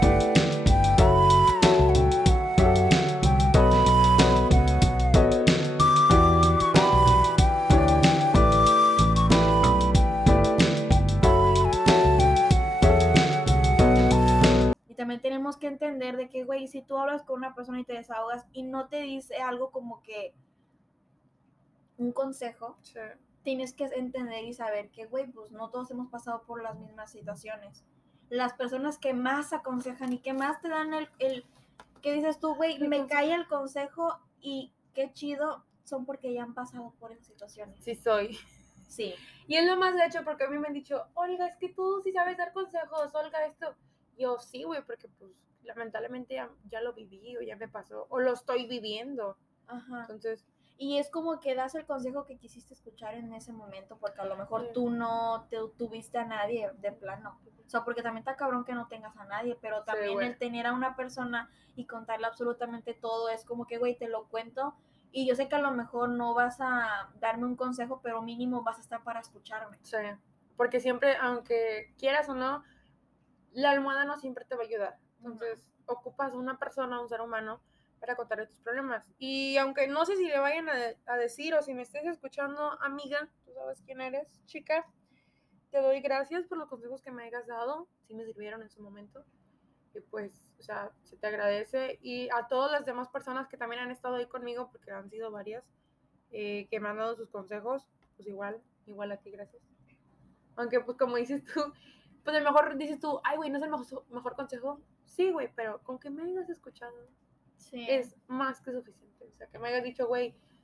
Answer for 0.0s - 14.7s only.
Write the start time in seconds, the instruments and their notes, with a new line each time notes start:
Already playing: grand piano A3 E4 G4 B4 D5, flute F#5
0.02 grand piano A3 E4 G4 B4 D5, kick, closed hi-hat, muted conga
0.20 closed hi-hat
0.35 snare, closed hi-hat, high conga
0.52 closed hi-hat
0.66 fingered electric bass G1, flute G5, kick, closed hi-hat, high conga
0.84 closed hi-hat
0.98 fingered electric bass F#1, grand piano F#3 F#4 A4 C#5 E5, flute B5, kick, closed hi-hat
1.30 closed hi-hat
1.47 flute A5, muted fingered electric bass stroke, closed hi-hat
1.62 grand piano F#3 F#4 A4 C#5 E5, muted fingered electric bass stroke, snare, closed hi-hat, high conga
1.79 fingered electric bass C#2
1.89 flute F#5
1.95 flute G5, closed hi-hat, low conga
2.12 closed hi-hat
2.26 flute F#5, kick, closed hi-hat, muted conga
2.58 fingered electric bass F#2, grand piano F#3 F#4 G4 C#5 E5, kick, closed hi-hat, muted conga
2.65 grand piano A4
2.76 closed hi-hat
2.91 snare, closed hi-hat, high conga
3.09 closed hi-hat
3.22 fingered electric bass C2, flute G5, closed hi-hat, high conga
3.40 closed hi-hat
3.54 fingered electric bass B1, grand piano B3 F#4 A4 C#5 D#5, flute B5, kick, closed hi-hat
3.71 snare, closed hi-hat
3.86 fingered electric bass B1, closed hi-hat
4.04 closed hi-hat
4.18 grand piano B3 F#4 A4 C#5 D#5, snare, closed hi-hat, high conga
4.36 closed hi-hat
4.50 fingered electric bass C#2, flute F#5, kick, closed hi-hat, low conga
4.68 closed hi-hat
4.82 fingered electric bass B1, kick, closed hi-hat, muted conga
5.00 closed hi-hat
5.14 fingered electric bass A1, grand piano B3 F#4 A4 C#5 D#5, kick, closed hi-hat, muted conga
5.32 closed hi-hat
5.47 snare, closed hi-hat, high conga
5.65 closed hi-hat
5.80 flute D6, closed hi-hat, high conga
5.96 closed hi-hat
6.10 fingered electric bass E2, grand piano E3 E4 F#4 G4 D5, kick, closed hi-hat
6.43 closed hi-hat, muted conga
6.60 flute C#6, muted fingered electric bass stroke, closed hi-hat
6.74 grand piano E3 E4 F#4 G4 D5, flute B5, muted fingered electric bass stroke, snare, closed hi-hat, high conga
6.93 fingered electric bass B1
7.06 closed hi-hat, low conga
7.24 closed hi-hat
7.38 flute G5, kick, closed hi-hat, muted conga
7.70 fingered electric bass D2, grand piano E3 D4 E4 G4 C#5, kick, closed hi-hat, muted conga
7.78 grand piano D5
7.88 closed hi-hat
8.03 snare, closed hi-hat, high conga
8.21 closed hi-hat
8.34 fingered electric bass A1, grand piano A3 E4 G4 B4 D5, flute D6, kick, closed hi-hat, high conga
8.52 closed hi-hat
8.66 closed hi-hat
8.99 fingered electric bass A1, closed hi-hat, muted conga
9.16 flute C#6, closed hi-hat
9.30 grand piano A3 E4 G4 B4 D5, flute B5, snare, closed hi-hat, high conga
9.63 fingered electric bass B1, closed hi-hat, low conga
9.81 closed hi-hat
9.94 fingered electric bass A1, flute G5, kick, closed hi-hat, muted conga
10.26 fingered electric bass G1, grand piano A3 E4 G4 B4 D5, kick, closed hi-hat, muted conga
10.44 closed hi-hat
10.58 snare, closed hi-hat, high conga
10.77 closed hi-hat
10.90 fingered electric bass G1, flute G5, kick, closed hi-hat, high conga
11.09 closed hi-hat
11.23 fingered electric bass F#1, grand piano F#3 F#4 A4 C#5 E5, flute B5, kick, closed hi-hat
11.56 closed hi-hat
11.65 flute G#5
11.73 flute A5, muted fingered electric bass stroke, closed hi-hat
11.86 grand piano F#3 F#4 A4 C#5 E5, muted fingered electric bass stroke, snare, closed hi-hat, high conga
12.05 fingered electric bass C#2
12.18 flute G5, closed hi-hat, low conga
12.36 closed hi-hat
12.51 flute F#5, kick, closed hi-hat, muted conga
12.82 fingered electric bass E2, grand piano F#3 F#4 G#4 C#5 E5, kick, closed hi-hat, muted conga
12.89 grand piano A4
13.00 closed hi-hat
13.14 snare, closed hi-hat, high conga
13.33 closed hi-hat
13.46 fingered electric bass C2, flute F#5, closed hi-hat, high conga
13.64 closed hi-hat
13.79 fingered electric bass B1, grand piano B2 B3 A4 C#5 D#5, kick, closed hi-hat
13.96 snare, closed hi-hat
14.11 fingered electric bass B1, flute A5, closed hi-hat, muted conga
14.28 closed hi-hat
14.41 grand piano B2 B3 A4 C#5 D#5, snare, closed hi-hat, high conga
14.61 closed hi-hat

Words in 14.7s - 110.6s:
Y también tenemos que entender de que, güey, si tú hablas con una persona y te desahogas y no te dice algo como que un consejo, Sí. tienes que entender y saber que, güey, pues no todos hemos pasado por las mismas situaciones. Las personas que más aconsejan y que más te dan el, el que dices tú, güey, me consejo. cae el consejo y qué chido, son porque ya han pasado por esas situaciones. Sí soy. Sí. Y es lo más gacho porque a mí me han dicho, Olga, es que tú sí sabes dar consejos, Olga, esto. Yo sí, güey, porque pues lamentablemente ya, ya lo viví o ya me pasó o lo estoy viviendo. Ajá. Entonces, Y es como que das el consejo que quisiste escuchar en ese momento, porque a lo mejor Sí. tú no te tuviste a nadie de plano. O sea, porque también está cabrón que no tengas a nadie, pero también el tener a una persona y contarle absolutamente todo es como que, güey, te lo cuento. Y yo sé que a lo mejor no vas a darme un consejo, pero mínimo vas a estar para escucharme. sí, porque siempre, aunque quieras o no, la almohada no siempre te va a ayudar. Entonces, ocupas una persona, un ser humano, para contarle tus problemas. Y aunque no sé si le vayan a, a decir o si me estés escuchando, amiga, tú sabes quién eres, chica, te doy gracias por los consejos que me hayas dado, sí me sirvieron en su momento. Y pues, o sea, se te agradece. Y a todas las demás personas que también han estado ahí conmigo, porque han sido varias, eh, que me han dado sus consejos, pues igual, igual a ti, gracias. Aunque, pues como dices tú, pues a lo mejor dices tú, ay, güey, no es el mejor, mejor consejo. Sí, güey, pero con que me hayas escuchado Sí. es más que suficiente. O sea, que me hayas dicho, güey,